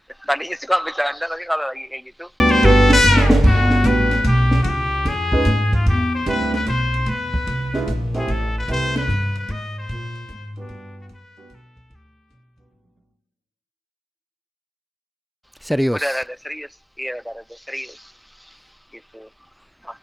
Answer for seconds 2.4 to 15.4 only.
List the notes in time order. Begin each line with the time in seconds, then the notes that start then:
Already playing: D2 G3 B3 D4 F#4 B4 D5
2.49 C5, ride
2.62 G1 G3 B3 D4 F#4 A4 B4, kick, ride
2.90 B4, snare
3.04 F#1, hi-hat pedal
3.17 snare
3.30 snare
3.44 G1 F#4, kick, crash
3.70 snare
3.84 A1 G3 B3 D4 F#4 B4, kick, hi-hat pedal, ride
4.11 snare, ride
4.24 B1 G4, kick, hi-hat pedal, ride
4.51 snare
4.63 C#2 F#4, kick, ride
4.69 G4
5.05 F2 G#4, kick, snare, ride
5.32 G#3 C#4 D#4 F4 B4, kick
5.45 G#2, kick, hi-hat pedal, ride
5.73 F4, kick, ride
5.86 E2 G4, kick, ride
6.15 C5
6.26 D2 G3 C4 D4 E4 B4, kick, hi-hat pedal, ride
6.40 snare
6.54 B4, snare, ride
6.66 B1 C5, kick, hi-hat pedal, ride
6.94 ride
7.06 E2 B4, kick, ride
7.34 kick
7.47 C2, kick, ride
7.74 G#3 D4 E4 F4 B4, snare
7.87 A#1, kick, hi-hat pedal, ride
8.14 A3 C4 E4 G4 G#4 C5, snare, ride
8.28 A1 A4, kick, ride
8.58 B4
8.68 C2 A3 C4 E4 G4 B4 C5, kick, hi-hat pedal, ride
8.96 B4, snare, ride
9.08 G2, hi-hat pedal
9.35 B4, ride
9.48 G#2 D#5, kick, ride
9.79 C5
9.89 A#2, kick, hi-hat pedal, ride
10.15 ride
10.29 G#2, kick, hi-hat pedal, ride
10.56 G3 B3 D4 F#4 B4, ride
10.61 D4
10.69 G2, kick, ride
11.01 F#4
11.09 F#2, kick, hi-hat pedal, ride
11.14 B4
11.36 G3 B3 D4 F#4 B4, ride
11.50 B1, kick, hi-hat pedal, ride
11.55 A4
11.77 kick, ride
11.90 D2, kick, ride
11.95 G4
12.30 B1, kick, snare, hi-hat pedal, ride
12.57 G3 B3 D4 F#4 B4, kick, ride
12.71 A1, high tom
12.84 high tom
12.97 high tom